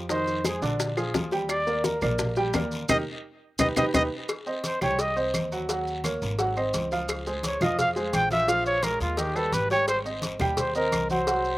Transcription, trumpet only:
0.11 C5
0.46 G#4
1.50 D5
1.85 A#4
2.90 D#5
3.60 D#5
3.78 D#5
3.95 D#5
4.65 C5
4.82 C#5
5.00 D#5
7.46 C#5
7.62 D#5
7.80 F5
8.14 G5
8.32 E5
8.49 F5
8.67 C#5
8.84 A#4
9.02 F4
9.19 G4
9.36 A4
9.54 B4
9.71 C#5
9.89 C5
10.59 C5
10.76 A#4
11.11 C5

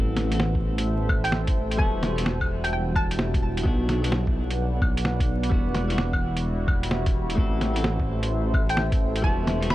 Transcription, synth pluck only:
1.24 G5
1.79 A5
2.64 G5
2.73 G5
2.96 A5
8.70 G5
9.24 A5
9.70 B5

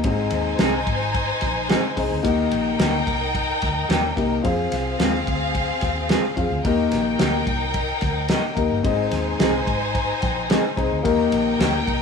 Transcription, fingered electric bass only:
0.04 G#1
0.31 D#2
0.59 C2
0.87 G#1
1.42 A#1
1.97 C2
2.11 D2
2.25 D#2
2.52 A#1
2.79 D2
3.07 C2
3.62 D2
3.89 D#2
4.17 C2
4.45 F2
4.72 C2
5.00 D#2
5.27 D2
5.83 D#2
6.37 F2
6.51 D2
6.65 D#2
6.92 A#1
7.20 D2
7.46 C2
8.02 D2
8.57 D#2
8.70 G1
8.85 G#1
9.11 D#2
9.39 C2
9.67 G#1
10.23 A#1
10.77 C2
10.91 D2
11.05 D#2
11.32 A#1
11.59 D2
11.87 C2

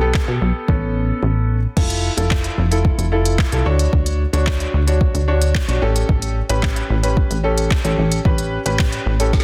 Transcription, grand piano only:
0.01 B3 G4 A4
0.68 B3 C#4 A4
1.77 E4 F4 A4
2.17 E4 F4 A4
2.71 E4 F4 A4
3.12 E4 F4 A4
3.52 E4 F4 A4
3.66 D4 F#4 C#5
4.33 D4 F#4 C#5
4.87 D4 F#4 C#5
5.28 D4 F#4 C#5
5.68 D4 F#4 C#5
5.82 C#4 G4 A4
6.49 C#4 G4 B4
7.03 C#4 G4 B4
7.44 C#4 G4 A4
7.84 C#4 G4 A4
8.25 C#4 G4 B4
8.66 C#4 G4 B4
9.20 C#4 G4 A4

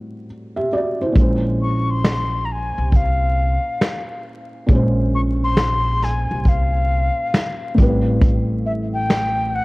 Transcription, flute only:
1.62 C#6
1.90 C6
2.45 A#5
2.52 G#5
2.96 F5
5.15 C#6
5.44 C6
6.04 G#5
6.48 F5
8.66 E5
8.94 G5
9.55 F#5

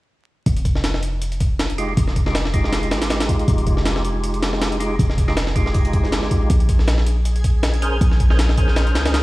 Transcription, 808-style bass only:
0.46 F1
1.97 F1
2.91 G#1
3.48 F1
4.99 F1
6.12 G1
6.41 C2
6.50 A#1
8.01 A#1
8.95 C#2

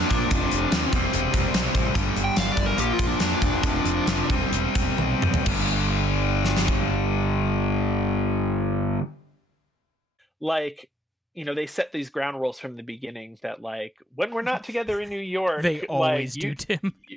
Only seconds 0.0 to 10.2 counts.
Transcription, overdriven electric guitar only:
Already playing: A#2 F3 A#3
0.31 F2 C3 F3
0.93 C3 G3 C4
1.94 G2 D3 G3
2.77 A#2 F3 A#3
3.63 F2 C3 F3
4.29 C3 G3 C4
5.45 G2 D3 G3

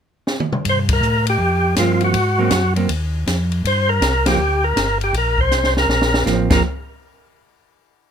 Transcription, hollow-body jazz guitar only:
1.78 F3 A#3 C4
2.38 F#3 A#3 C4
2.76 F#3 A#3 C4
4.26 F3 A#3 C4
6.26 F3 A#3 C4
6.50 F3 A#3 C4

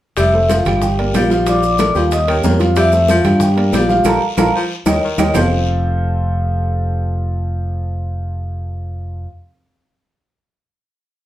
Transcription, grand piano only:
0.34 A3 A4 C5
0.66 G3 G4 G5
0.99 A#3 A#4 D5
1.30 F3 F4 F5
1.47 F3 F4 F5
1.79 A3 A4 A#4
1.95 G3 G4 G5
2.28 A#3 A#4 C#5
2.43 A#3 A#4 C#5
2.60 F3 F4 F5
2.93 A3 A4 C5
3.24 G3 G4 G5
3.57 A#3 A#4 D5
3.89 F3 F4 F5
4.05 F4 A4 A#4
4.37 F4 A4 A#4
4.86 D#4 G4 A#4
5.19 D#4 G4 A#4
5.34 F3 C4 F4 G4 A4 C5

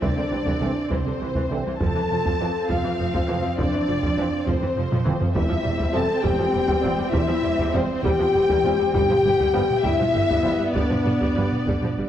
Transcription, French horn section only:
0.05 D4
0.92 C4
1.81 A4
2.72 F4
3.60 D4
4.47 C4
5.36 E4
5.93 A4
6.22 G4
7.10 E4
7.73 C4
8.05 G4
8.93 G4
9.85 E4
10.76 D4

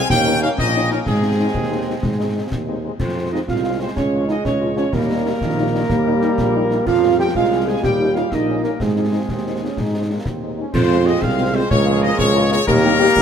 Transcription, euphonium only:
2.99 C4
3.32 D#4
3.47 F4
3.79 C4
3.96 C#4
4.28 D#4
4.44 C#4
4.76 C#4
4.94 A#3
6.86 F4
7.18 G4
7.35 F4
7.67 G#4
7.83 G4
8.15 F4
8.32 D#4
8.64 A#3
8.80 G#3
10.74 F4
11.22 G#4
11.71 G#4
12.67 G4

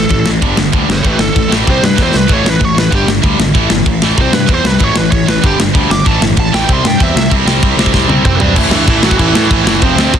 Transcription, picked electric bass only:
0.10 A1
0.26 A1
0.42 G1
0.57 G1
0.73 D2
0.88 G1
1.04 A1
1.18 G1
1.36 A1
1.51 A1
1.67 C2
1.82 G2
1.98 E2
2.14 C2
2.29 A1
2.44 A1
2.61 A1
2.75 A1
2.92 G1
3.06 G1
3.23 D2
3.38 G#1
3.55 A1
3.70 G1
3.86 A1
4.02 A1
4.18 C2
4.32 G2
4.48 E2
4.64 C2
4.80 A1
4.95 A1
5.12 A1
5.26 A1
5.43 G1
5.59 G1
5.75 D2
5.90 G1
6.06 A1
6.21 G1
6.37 A1
6.54 A1
6.69 C2
6.84 G2
7.00 E2
7.15 C2
7.31 C2
7.45 C2
7.63 C2
7.77 C2
7.94 C2
8.08 C2
8.25 C2
8.40 B1
8.56 A1
8.71 G2
8.87 A1
9.02 A1
9.19 A1
9.33 A2
9.50 A1
9.65 F#1
9.82 F1
9.96 D2
10.14 F1

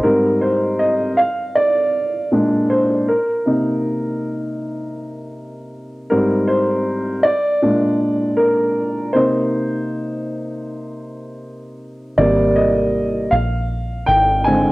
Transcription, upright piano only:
Already playing: D#5
0.03 G#2 G3 C4 A#4
0.41 C5
0.79 D#5
1.17 F5
1.55 D5
2.31 A#2 G#3 D4
2.70 C5
3.08 A#4
3.46 C3 A#3 D#4
6.10 G#2 G3 C4 A#4
6.47 C5
7.23 D5
7.62 A#2 G#3 D4
8.37 A#4
9.13 C3 A#3 D#4 C5
12.18 C3 G3 A#3 D5
12.56 D#5
13.31 F5
14.06 G5
14.44 D3 G#3 C4 G#5

